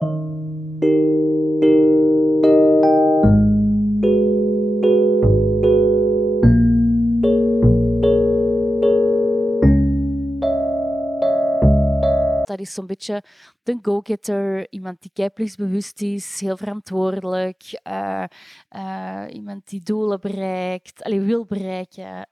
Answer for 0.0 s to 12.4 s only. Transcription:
0, 0, Header, 1, 3, 480
1, 0, Start_track
1, 0, Key_signature, 5, "minor"
1, 0, Tempo, 800000
1, 15, Time_signature, 4, 2, 24, 8
1, 7470, End_track
2, 0, Start_track
2, 0, Title_t, "Tine electric piano"
2, 0, Program_c, 0, 4
2, 0, Control_c, 0, 64, 127
2, 10, Note_on_c, 0, 51, 55
2, 22, Control_c, 0, 64, 0
2, 127, Control_c, 0, 64, 127
2, 493, Note_on_c, 0, 63, 42
2, 495, Note_on_c, 0, 67, 39
2, 495, Note_on_c, 0, 70, 45
2, 960, Note_off_c, 0, 63, 0
2, 961, Note_off_c, 0, 67, 0
2, 961, Note_off_c, 0, 70, 0
2, 973, Note_on_c, 0, 63, 46
2, 974, Note_on_c, 0, 67, 39
2, 977, Note_on_c, 0, 70, 49
2, 1440, Note_off_c, 0, 63, 0
2, 1440, Note_off_c, 0, 67, 0
2, 1442, Note_off_c, 0, 70, 0
2, 1459, Note_on_c, 0, 63, 36
2, 1462, Note_on_c, 0, 67, 40
2, 1462, Note_on_c, 0, 75, 60
2, 1463, Note_on_c, 0, 70, 44
2, 1682, Note_off_c, 0, 75, 0
2, 1700, Note_on_c, 0, 79, 57
2, 1908, Note_off_c, 0, 51, 0
2, 1921, Note_off_c, 0, 79, 0
2, 1922, Note_off_c, 0, 63, 0
2, 1924, Note_off_c, 0, 67, 0
2, 1925, Note_off_c, 0, 70, 0
2, 1940, Note_on_c, 0, 56, 53
2, 1942, Control_c, 0, 64, 0
2, 2050, Control_c, 0, 64, 127
2, 2418, Note_on_c, 0, 66, 39
2, 2422, Note_on_c, 0, 68, 36
2, 2422, Note_on_c, 0, 71, 44
2, 2882, Note_off_c, 0, 66, 0
2, 2884, Note_off_c, 0, 68, 0
2, 2884, Note_off_c, 0, 71, 0
2, 2897, Note_on_c, 0, 66, 44
2, 2900, Note_on_c, 0, 68, 39
2, 2902, Note_on_c, 0, 71, 49
2, 3361, Note_off_c, 0, 66, 0
2, 3363, Note_off_c, 0, 68, 0
2, 3364, Note_off_c, 0, 71, 0
2, 3379, Note_on_c, 0, 66, 42
2, 3382, Note_on_c, 0, 68, 37
2, 3384, Note_on_c, 0, 71, 47
2, 3833, Note_off_c, 0, 56, 0
2, 3843, Note_off_c, 0, 66, 0
2, 3844, Note_off_c, 0, 68, 0
2, 3845, Note_off_c, 0, 71, 0
2, 3860, Note_on_c, 0, 58, 57
2, 3862, Control_c, 0, 64, 0
2, 3950, Control_c, 0, 64, 127
2, 4341, Note_on_c, 0, 68, 39
2, 4342, Note_on_c, 0, 70, 34
2, 4345, Note_on_c, 0, 73, 45
2, 4803, Note_off_c, 0, 68, 0
2, 4804, Note_off_c, 0, 70, 0
2, 4806, Note_off_c, 0, 73, 0
2, 4817, Note_on_c, 0, 68, 41
2, 4820, Note_on_c, 0, 70, 41
2, 4822, Note_on_c, 0, 73, 49
2, 5282, Note_off_c, 0, 68, 0
2, 5283, Note_off_c, 0, 70, 0
2, 5284, Note_off_c, 0, 73, 0
2, 5294, Note_on_c, 0, 68, 41
2, 5298, Note_on_c, 0, 70, 39
2, 5298, Note_on_c, 0, 73, 44
2, 5753, Note_off_c, 0, 58, 0
2, 5760, Note_off_c, 0, 68, 0
2, 5762, Note_off_c, 0, 70, 0
2, 5762, Note_off_c, 0, 73, 0
2, 5776, Note_on_c, 0, 61, 55
2, 5783, Control_c, 0, 64, 0
2, 5903, Control_c, 0, 64, 127
2, 6253, Note_on_c, 0, 73, 39
2, 6256, Note_on_c, 0, 75, 35
2, 6258, Note_on_c, 0, 76, 49
2, 6720, Note_off_c, 0, 73, 0
2, 6721, Note_off_c, 0, 75, 0
2, 6722, Note_off_c, 0, 76, 0
2, 6732, Note_on_c, 0, 73, 46
2, 6732, Note_on_c, 0, 75, 40
2, 6735, Note_on_c, 0, 76, 49
2, 7199, Note_off_c, 0, 73, 0
2, 7199, Note_off_c, 0, 75, 0
2, 7200, Note_off_c, 0, 76, 0
2, 7216, Note_on_c, 0, 73, 44
2, 7217, Note_on_c, 0, 75, 40
2, 7222, Note_on_c, 0, 76, 47
2, 7470, Note_off_c, 0, 61, 0
2, 7470, Note_off_c, 0, 73, 0
2, 7470, Note_off_c, 0, 75, 0
2, 7470, Note_off_c, 0, 76, 0
2, 7470, End_track
3, 0, Start_track
3, 0, Title_t, "Double bass"
3, 0, Program_c, 1, 43
3, 1942, Note_on_c, 1, 32, 77
3, 3114, Note_off_c, 1, 32, 0
3, 3137, Note_on_c, 1, 32, 75
3, 3832, Note_off_c, 1, 32, 0
3, 3857, Note_on_c, 1, 34, 86
3, 4552, Note_off_c, 1, 34, 0
3, 4575, Note_on_c, 1, 34, 81
3, 5751, Note_off_c, 1, 34, 0
3, 5774, Note_on_c, 1, 37, 87
3, 6950, Note_off_c, 1, 37, 0
3, 6971, Note_on_c, 1, 37, 88
3, 7470, Note_off_c, 1, 37, 0
3, 7470, End_track
0, 0, End_of_file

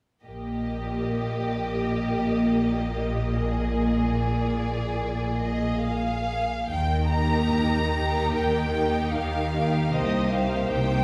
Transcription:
0, 0, Header, 1, 6, 480
1, 0, Start_track
1, 0, Key_signature, -3, "major"
1, 0, Tempo, 814111
1, 147, Time_signature, 4, 2, 24, 8
1, 1104, Tempo, 778210
1, 3024, Tempo, 824176
1, 3504, Tempo, 882353
1, 3984, Tempo, 826446
1, 4944, Tempo, 784314
1, 6587, End_track
2, 0, Start_track
2, 0, Title_t, "Violin section"
2, 0, Program_c, 0, 48
2, 144, Note_on_c, 0, 75, 36
2, 2519, Note_off_c, 0, 75, 0
2, 2546, Note_on_c, 0, 74, 42
2, 3258, Note_on_c, 0, 75, 52
2, 3260, Note_off_c, 0, 74, 0
2, 3488, Note_off_c, 0, 75, 0
2, 3502, Note_on_c, 0, 77, 57
2, 3980, Note_on_c, 0, 79, 55
2, 3984, Note_off_c, 0, 77, 0
2, 4217, Note_on_c, 0, 82, 61
2, 4218, Note_off_c, 0, 79, 0
2, 4927, Note_off_c, 0, 82, 0
2, 4952, Note_on_c, 0, 79, 53
2, 5434, Note_off_c, 0, 79, 0
2, 5434, Note_on_c, 0, 77, 52
2, 5917, Note_off_c, 0, 77, 0
2, 5917, Note_on_c, 0, 75, 57
2, 6151, Note_on_c, 0, 77, 52
2, 6152, Note_off_c, 0, 75, 0
2, 6386, Note_off_c, 0, 77, 0
2, 6386, Note_on_c, 0, 79, 54
2, 6587, Note_off_c, 0, 79, 0
2, 6587, End_track
3, 0, Start_track
3, 0, Title_t, "Violin section"
3, 0, Program_c, 1, 48
3, 150, Note_on_c, 1, 67, 38
3, 2039, Note_off_c, 1, 67, 0
3, 2065, Note_on_c, 1, 68, 49
3, 3852, Note_off_c, 1, 68, 0
3, 4227, Note_on_c, 1, 67, 33
3, 4228, Note_on_c, 1, 70, 37
3, 4701, Note_off_c, 1, 67, 0
3, 4702, Note_off_c, 1, 70, 0
3, 4714, Note_on_c, 1, 67, 38
3, 4716, Note_on_c, 1, 70, 41
3, 5180, Note_off_c, 1, 67, 0
3, 5181, Note_off_c, 1, 70, 0
3, 5197, Note_on_c, 1, 70, 29
3, 5200, Note_on_c, 1, 67, 34
3, 5665, Note_off_c, 1, 67, 0
3, 5665, Note_off_c, 1, 70, 0
3, 5672, Note_on_c, 1, 67, 39
3, 5672, Note_on_c, 1, 70, 36
3, 5909, Note_off_c, 1, 67, 0
3, 5909, Note_off_c, 1, 70, 0
3, 5919, Note_on_c, 1, 72, 37
3, 5920, Note_on_c, 1, 67, 39
3, 6148, Note_off_c, 1, 67, 0
3, 6148, Note_off_c, 1, 72, 0
3, 6158, Note_on_c, 1, 67, 33
3, 6159, Note_on_c, 1, 72, 39
3, 6587, Note_off_c, 1, 67, 0
3, 6587, Note_off_c, 1, 72, 0
3, 6587, End_track
4, 0, Start_track
4, 0, Title_t, "Viola section"
4, 0, Program_c, 2, 48
4, 152, Note_on_c, 2, 58, 37
4, 3853, Note_off_c, 2, 58, 0
4, 4224, Note_on_c, 2, 58, 36
4, 4226, Note_on_c, 2, 63, 35
4, 4700, Note_off_c, 2, 58, 0
4, 4701, Note_off_c, 2, 63, 0
4, 4708, Note_on_c, 2, 63, 41
4, 4712, Note_on_c, 2, 58, 35
4, 5174, Note_off_c, 2, 63, 0
4, 5175, Note_off_c, 2, 58, 0
4, 5182, Note_on_c, 2, 63, 39
4, 5183, Note_on_c, 2, 58, 36
4, 5661, Note_off_c, 2, 63, 0
4, 5662, Note_off_c, 2, 58, 0
4, 5672, Note_on_c, 2, 63, 35
4, 5673, Note_on_c, 2, 58, 36
4, 5906, Note_off_c, 2, 58, 0
4, 5909, Note_off_c, 2, 63, 0
4, 5914, Note_on_c, 2, 58, 40
4, 5916, Note_on_c, 2, 63, 36
4, 6144, Note_off_c, 2, 63, 0
4, 6145, Note_off_c, 2, 58, 0
4, 6151, Note_on_c, 2, 63, 37
4, 6153, Note_on_c, 2, 58, 38
4, 6587, Note_off_c, 2, 58, 0
4, 6587, Note_off_c, 2, 63, 0
4, 6587, End_track
5, 0, Start_track
5, 0, Title_t, "Cello section"
5, 0, Program_c, 3, 48
5, 150, Note_on_c, 3, 46, 39
5, 3852, Note_off_c, 3, 46, 0
5, 3987, Note_on_c, 3, 51, 46
5, 4412, Note_off_c, 3, 51, 0
5, 4475, Note_on_c, 3, 51, 42
5, 4893, Note_off_c, 3, 51, 0
5, 4948, Note_on_c, 3, 51, 44
5, 5374, Note_off_c, 3, 51, 0
5, 5433, Note_on_c, 3, 51, 43
5, 5860, Note_off_c, 3, 51, 0
5, 5913, Note_on_c, 3, 48, 49
5, 6329, Note_off_c, 3, 48, 0
5, 6389, Note_on_c, 3, 48, 46
5, 6587, Note_off_c, 3, 48, 0
5, 6587, End_track
6, 0, Start_track
6, 0, Title_t, "Double bass section"
6, 0, Program_c, 4, 48
6, 153, Note_on_c, 4, 34, 36
6, 3853, Note_off_c, 4, 34, 0
6, 3982, Note_on_c, 4, 39, 49
6, 4410, Note_off_c, 4, 39, 0
6, 4470, Note_on_c, 4, 39, 44
6, 4891, Note_off_c, 4, 39, 0
6, 4944, Note_on_c, 4, 39, 39
6, 5372, Note_off_c, 4, 39, 0
6, 5433, Note_on_c, 4, 39, 43
6, 5860, Note_off_c, 4, 39, 0
6, 5917, Note_on_c, 4, 36, 48
6, 6331, Note_off_c, 4, 36, 0
6, 6383, Note_on_c, 4, 36, 54
6, 6587, Note_off_c, 4, 36, 0
6, 6587, End_track
0, 0, End_of_file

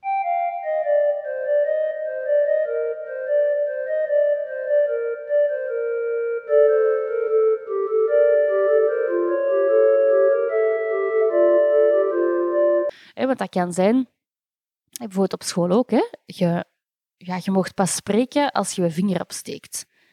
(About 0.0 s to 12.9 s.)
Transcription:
0, 0, Header, 1, 2, 480
1, 0, Start_track
1, 0, Tempo, 806452
1, 20, Time_signature, 4, 2, 24, 8
1, 7675, End_track
2, 0, Start_track
2, 0, Title_t, "Pipe organ"
2, 0, Program_c, 0, 19
2, 21, Note_on_c, 0, 79, 66
2, 125, Note_off_c, 0, 79, 0
2, 142, Note_on_c, 0, 77, 75
2, 292, Note_off_c, 0, 77, 0
2, 384, Note_on_c, 0, 75, 70
2, 487, Note_off_c, 0, 75, 0
2, 503, Note_on_c, 0, 74, 70
2, 653, Note_off_c, 0, 74, 0
2, 749, Note_on_c, 0, 72, 70
2, 851, Note_off_c, 0, 72, 0
2, 866, Note_on_c, 0, 74, 72
2, 970, Note_off_c, 0, 74, 0
2, 985, Note_on_c, 0, 75, 71
2, 1134, Note_off_c, 0, 75, 0
2, 1227, Note_on_c, 0, 72, 62
2, 1330, Note_off_c, 0, 72, 0
2, 1346, Note_on_c, 0, 74, 68
2, 1449, Note_off_c, 0, 74, 0
2, 1471, Note_on_c, 0, 75, 77
2, 1572, Note_off_c, 0, 75, 0
2, 1588, Note_on_c, 0, 70, 71
2, 1736, Note_off_c, 0, 70, 0
2, 1830, Note_on_c, 0, 72, 64
2, 1931, Note_off_c, 0, 72, 0
2, 1950, Note_on_c, 0, 74, 69
2, 2097, Note_off_c, 0, 74, 0
2, 2189, Note_on_c, 0, 72, 74
2, 2290, Note_off_c, 0, 72, 0
2, 2309, Note_on_c, 0, 75, 80
2, 2410, Note_off_c, 0, 75, 0
2, 2428, Note_on_c, 0, 74, 72
2, 2575, Note_off_c, 0, 74, 0
2, 2668, Note_on_c, 0, 72, 76
2, 2768, Note_off_c, 0, 72, 0
2, 2787, Note_on_c, 0, 74, 79
2, 2887, Note_off_c, 0, 74, 0
2, 2909, Note_on_c, 0, 70, 73
2, 3055, Note_off_c, 0, 70, 0
2, 3147, Note_on_c, 0, 74, 73
2, 3247, Note_off_c, 0, 74, 0
2, 3269, Note_on_c, 0, 72, 76
2, 3368, Note_off_c, 0, 72, 0
2, 3388, Note_on_c, 0, 70, 79
2, 3795, Note_off_c, 0, 70, 0
2, 3863, Note_on_c, 0, 69, 66
2, 3864, Note_on_c, 0, 74, 84
2, 3963, Note_off_c, 0, 74, 0
2, 3982, Note_on_c, 0, 72, 90
2, 4127, Note_off_c, 0, 72, 0
2, 4220, Note_on_c, 0, 70, 86
2, 4320, Note_off_c, 0, 70, 0
2, 4329, Note_off_c, 0, 69, 0
2, 4341, Note_on_c, 0, 69, 79
2, 4486, Note_off_c, 0, 69, 0
2, 4575, Note_on_c, 0, 67, 81
2, 4676, Note_off_c, 0, 67, 0
2, 4695, Note_on_c, 0, 69, 80
2, 4796, Note_off_c, 0, 69, 0
2, 4813, Note_on_c, 0, 70, 87
2, 4815, Note_on_c, 0, 74, 69
2, 4960, Note_off_c, 0, 70, 0
2, 5055, Note_on_c, 0, 67, 80
2, 5155, Note_off_c, 0, 67, 0
2, 5173, Note_on_c, 0, 69, 81
2, 5224, Note_off_c, 0, 74, 0
2, 5274, Note_off_c, 0, 69, 0
2, 5292, Note_on_c, 0, 72, 66
2, 5294, Note_on_c, 0, 70, 78
2, 5394, Note_off_c, 0, 70, 0
2, 5413, Note_on_c, 0, 65, 77
2, 5439, Note_off_c, 0, 72, 0
2, 5530, Note_on_c, 0, 73, 70
2, 5560, Note_off_c, 0, 65, 0
2, 5653, Note_on_c, 0, 67, 68
2, 5754, Note_off_c, 0, 67, 0
2, 5773, Note_on_c, 0, 69, 73
2, 5921, Note_off_c, 0, 69, 0
2, 6013, Note_on_c, 0, 67, 74
2, 6115, Note_off_c, 0, 67, 0
2, 6137, Note_on_c, 0, 70, 79
2, 6150, Note_off_c, 0, 73, 0
2, 6238, Note_off_c, 0, 70, 0
2, 6254, Note_on_c, 0, 76, 58
2, 6255, Note_on_c, 0, 69, 74
2, 6403, Note_off_c, 0, 69, 0
2, 6494, Note_on_c, 0, 67, 82
2, 6598, Note_off_c, 0, 67, 0
2, 6612, Note_on_c, 0, 69, 77
2, 6670, Note_off_c, 0, 76, 0
2, 6717, Note_off_c, 0, 69, 0
2, 6733, Note_on_c, 0, 65, 75
2, 6734, Note_on_c, 0, 74, 62
2, 6883, Note_off_c, 0, 65, 0
2, 6975, Note_on_c, 0, 69, 66
2, 7079, Note_off_c, 0, 69, 0
2, 7097, Note_on_c, 0, 67, 74
2, 7149, Note_off_c, 0, 74, 0
2, 7200, Note_off_c, 0, 67, 0
2, 7213, Note_on_c, 0, 72, 61
2, 7214, Note_on_c, 0, 65, 80
2, 7363, Note_off_c, 0, 72, 0
2, 7454, Note_on_c, 0, 74, 58
2, 7605, Note_off_c, 0, 74, 0
2, 7630, Note_off_c, 0, 65, 0
2, 7675, End_track
0, 0, End_of_file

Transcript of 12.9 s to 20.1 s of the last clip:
want dat kan zijn bijvoorbeeld op school ook, hè, je, ja, je mocht pas spreken als je je vinger opsteekt.